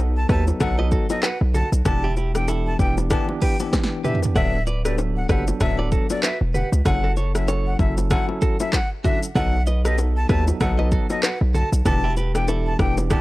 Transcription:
Already playing: B1 F#3 B3 D#4 A4
0.17 A5
0.29 D#2 F#3 B3 D#4 G4 A4 B4 A5, kick, cross-stick, shaker
0.47 low bongo, shaker
0.60 B1 F#3 B3 D#4 A4 F#5, kick, cross-stick, low conga, shaker
0.79 B4 D#5, low bongo
0.92 F#4 A4, kick, shaker
1.09 F#3 B3 D#4 A4 D#5, low bongo, shaker
1.23 F#4 B4 F#5, clap, high bongo, shaker
1.41 B1
1.54 F#4 A4 A5, low conga, shaker
1.72 B1, shaker
1.85 E1 E3 B3 D4 G4 A5, kick, cross-stick, low conga, shaker
2.04 E4 G4
2.17 E4 G4, low bongo, shaker
2.35 E3 B3 D4 G4 G5, cross-stick, shaker
2.48 E4 A4, high bongo, shaker
2.67 A5
2.79 E1 E3 B3 D4 G4 G5, kick, shaker
2.97 high bongo, low bongo, shaker
3.10 E3 B3 D4 G4 A5, kick, cross-stick, low conga, shaker
3.29 low bongo
3.42 G4 B4 G5, kick, open hi-hat, shaker
3.60 E3 B3 D4 G4, low bongo, shaker
3.73 kick, snare, high bongo, shaker
3.84 snare
4.04 E3 B3 D4 G4 B4 E5, mid tom, low conga, shaker
4.15 floor tom
4.22 floor tom, high bongo, shaker
4.35 D1 F#3 B3 D4 A4 D5 E5 F#5, kick, cross-stick, low conga, shaker
4.67 B4 D5, low bongo, shaker
4.85 F#3 B3 D4 G4 A4 B4 D5, cross-stick, shaker
4.98 high bongo, shaker
5.17 F#5
5.29 F#1 F#3 B3 D4 G4 A4 B4 F#5, kick, cross-stick, shaker
5.48 low bongo, shaker
5.60 D1 F#3 B3 D4 A4 E5, kick, cross-stick, low conga, shaker
5.79 B4 D5, low bongo
5.92 F#4 A4, kick, shaker
6.10 F#3 B3 D4 A4 D5, low bongo, shaker
6.23 F#4 B4 E5, clap, high bongo, shaker
6.41 E1
6.54 G4 B4 F#5, low conga, shaker
6.72 C#2, shaker
6.85 F#1 F#3 C#4 E4 A4 F#5, kick, cross-stick, low conga, shaker
7.04 F#4 A4
7.17 A4 C#5, low bongo, shaker
7.35 F#3 C#4 E4 A4 E5, cross-stick, shaker
7.48 A4 C#5, high bongo, shaker
7.67 F#5
7.79 F#1 F#3 C#4 E4 A4 E5, kick, shaker
7.97 low bongo, shaker
8.10 F#3 C#4 E4 A4 F#5, kick, cross-stick, low conga, shaker
8.29 low bongo
8.42 F#4 A4, kick, shaker
8.60 F#3 C#4 E4 A4 E5, low bongo, shaker
8.73 F#5, kick, clap, high bongo, shaker
9.04 F#3 C#4 D4 E4 F#4 A4 E5, kick, low conga, shaker
9.23 shaker
9.35 B1 F#3 B3 D#4 A4 D#5 F#5, kick, cross-stick, low conga, shaker
9.67 B4 D#5, low bongo, shaker
9.85 F#3 B3 D#4 G4 A4 B4 D#5, cross-stick, shaker
9.98 high bongo, shaker
10.17 A5
10.29 D#2 F#3 B3 D#4 G4 A4 B4 A5, kick, cross-stick, shaker
10.48 low bongo, shaker
10.60 B1 F#3 B3 D#4 A4 F#5, kick, cross-stick, low conga, shaker
10.79 B4 D#5, low bongo
10.92 F#4 A4, kick, shaker
11.10 F#3 B3 D#4 A4 D#5, low bongo, shaker
11.23 F#4 B4 F#5, clap, high bongo, shaker
11.41 B1
11.54 F#4 A4 A5, low conga, shaker
11.72 B1, shaker
11.85 E1 E3 B3 D4 G4 A5, kick, cross-stick, low conga, shaker
12.04 E4 G4
12.17 G4 B4, low bongo, shaker
12.35 E3 B3 D4 G4 G5, cross-stick, shaker
12.48 E4 A4, high bongo, shaker
12.67 A5
12.79 E1 E3 B3 D4 G4 G5, kick, cross-stick, shaker
12.97 high bongo, low bongo, shaker
13.10 E3 B3 D4 G4 A5, kick, cross-stick, low conga, shaker

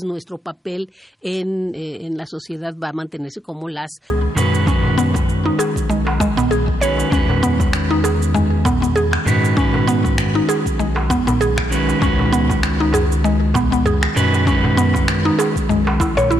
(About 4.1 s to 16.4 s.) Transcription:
Already playing: C#2 D#3 G#3 C#4 F#4 G#4 B4
4.35 F#2 D#3 G#3 C#4 F#4 B4, darbuka dum, shaker
4.53 darbuka ka, shaker
4.65 D#3 G#3 C#4 F#4 B4, kick, shaker
4.83 darbuka ka, darbuka dum
4.98 B3, shaker
5.14 kick, darbuka tek, shaker
5.29 shaker
5.46 D#4
5.59 G#4, darbuka tek, shaker
5.76 kick, shaker
5.90 B1 G#3, shaker
6.07 darbuka tek
6.20 G#3, kick, darbuka tek, shaker
6.37 B3, darbuka tek, darbuka dum, shaker
6.51 G#4, shaker
6.68 kick
6.80 D#3 G#3 C#4 F#4 B4 C#5, shaker
6.98 darbuka ka, shaker
7.10 E2 D#3 G#3 C#4 F#4, kick, shaker
7.14 B4
7.29 darbuka ka, darbuka dum
7.43 B3, mid tom, shaker
7.60 kick, darbuka tek, shaker
7.73 finger snap, shaker
7.91 D#4
8.04 G#4, darbuka tek, shaker
8.22 shaker
8.34 G#3, mid tom, shaker
8.65 B3, kick, darbuka ka, darbuka tek, darbuka dum, shaker
8.82 B3, shaker
8.96 G#4, shaker
9.13 finger snap
9.25 G#2 D#3 G#3 C#4 F#4 B4, mid tom, darbuka dum, shaker
9.44 darbuka ka, shaker
9.55 D#3 G#3 C#4 F#4, kick, shaker
9.59 B4
9.74 darbuka ka, darbuka dum
9.87 B3, shaker
10.04 kick, darbuka tek, shaker
10.18 finger snap, mid tom, shaker
10.35 D#4
10.49 G#4, darbuka tek, shaker
10.66 kick, shaker
10.79 B1 G#3, shaker
10.96 darbuka tek
11.10 B3, kick, mid tom, darbuka tek, shaker
11.27 B3, darbuka tek, darbuka dum, shaker
11.41 G#4, shaker
11.58 finger snap, kick
11.70 D#3 G#3 C#4 F#4 B4, shaker
11.89 darbuka ka, shaker
11.99 C#2 D#3 G#3 C#4 F#4 B4, kick, mid tom, shaker
12.19 darbuka ka, darbuka dum
12.33 B3, shaker
12.49 kick, darbuka tek, shaker
12.63 finger snap, shaker
12.80 D#4
12.93 G#4, mid tom, darbuka tek, shaker
13.12 shaker
13.24 G#3, shaker
13.54 B3, kick, darbuka ka, darbuka tek, darbuka dum, shaker
13.72 B3, shaker
13.86 G#4, mid tom, shaker
14.03 finger snap
14.15 F#2 D#3 G#3 C#4 F#4 B4, darbuka dum, shaker
14.34 darbuka ka, shaker
14.45 D#3 G#3 C#4 F#4 B4, kick, shaker
14.64 darbuka ka, darbuka dum
14.77 B3, mid tom, shaker
14.94 kick, darbuka tek, shaker
15.08 finger snap, shaker
15.25 D#4
15.39 G#4, darbuka tek, shaker
15.56 kick, shaker
15.69 B1 G#3, mid tom, shaker
15.87 darbuka tek
16.00 E4, kick, darbuka tek, shaker
16.17 C#5, darbuka tek, darbuka dum, shaker
16.31 E4, shaker

